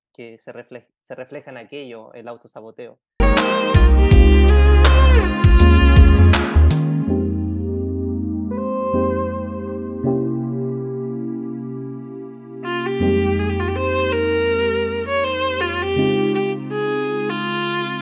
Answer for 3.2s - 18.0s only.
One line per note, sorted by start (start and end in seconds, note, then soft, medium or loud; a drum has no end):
3.20 3.32 G1 medium
3.20 4.08 F3 medium
3.20 4.08 G#3 medium
3.20 4.12 G#3 medium
3.20 3.74 A#3 medium
3.20 3.74 D#4 medium
3.20 5.56 D#4 medium
3.20 4.08 G4 medium
3.20 3.74 A#4 medium
3.20 4.08 A#4 medium
3.20 3.40 C#5 medium
3.37 3.75 C5 loud
3.37 clap loud
3.37 closed hi-hat medium
3.74 4.06 C2 loud
3.74 3.85 F4 medium
3.74 kick medium
3.74 closed hi-hat medium
3.97 4.51 G4 medium
4.11 5.19 C#2 loud
4.11 5.58 C#3 medium
4.11 5.11 G#3 medium
4.11 5.58 C4 medium
4.11 5.12 C4 medium
4.11 5.12 D#4 medium
4.11 7.05 F4 medium
4.11 5.12 F4 medium
4.11 kick loud
4.11 closed hi-hat medium
4.48 4.88 G#4 medium
4.48 closed hi-hat medium
4.85 5.25 C5 loud
4.85 clap loud
4.85 closed hi-hat medium
5.23 5.31 C2 soft
5.23 6.71 F4 medium
5.44 5.57 C2 medium
5.44 kick medium
5.60 5.78 D#2 loud
5.60 7.06 D#3 medium
5.60 5.90 G#3 medium
5.60 5.91 A#3 medium
5.60 7.06 C#4 medium
5.60 5.91 C#4 medium
5.60 5.91 F4 medium
5.60 7.06 G#4 medium
5.60 closed hi-hat medium
5.81 5.94 C#2 medium
5.96 6.15 D#2 loud
5.96 6.70 G#3 medium
5.96 6.70 A#3 medium
5.96 6.71 C#4 medium
5.96 6.71 F4 medium
5.96 kick medium
5.96 closed hi-hat medium
6.18 6.31 F2 loud
6.34 6.42 D#2 soft
6.34 clap loud
6.34 closed hi-hat medium
6.55 6.68 D#2 medium
6.71 7.02 D#3 loud
6.71 closed hi-hat medium
7.07 8.89 F2 medium
7.07 8.89 G#3 medium
7.07 8.89 A#3 medium
7.07 8.90 C4 medium
7.07 8.90 D#4 medium
7.07 8.90 G4 medium
8.51 8.58 B4 medium
8.57 9.67 C5 loud
8.93 10.04 F2 soft
8.93 10.04 G#3 soft
8.93 10.03 A#3 soft
8.93 10.05 C4 soft
8.93 10.05 D#4 soft
8.93 10.05 G4 medium
10.03 12.96 C3 medium
10.03 12.96 A#3 medium
10.03 12.97 C#4 medium
10.03 12.97 E4 medium
10.03 12.98 G4 medium
12.64 12.87 F4 medium
12.86 13.40 G4 medium
13.00 15.92 F2 medium
13.00 13.08 G3 soft
13.00 15.93 A#3 medium
13.00 15.93 C4 medium
13.00 15.93 D#4 medium
13.00 15.94 G4 medium
13.07 15.96 G#3 medium
13.39 13.51 G#4 medium
13.50 13.62 G4 medium
13.60 13.69 F4 medium
13.68 13.77 G4 medium
13.76 14.14 C5 loud
14.12 15.07 A#4 loud
15.08 15.25 C#5 loud
15.24 15.62 C5 loud
15.61 15.83 F4 medium
15.82 16.34 G4 medium
15.96 18.01 C#3 medium
15.96 18.01 G#3 medium
15.96 18.01 C4 medium
15.96 18.01 D#4 medium
15.96 18.01 F4 medium
16.35 16.51 G4 medium
16.72 17.31 G#4 medium
17.30 18.01 F4 medium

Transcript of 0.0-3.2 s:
que se, refle- se refleja en aquello, el autosaboteo,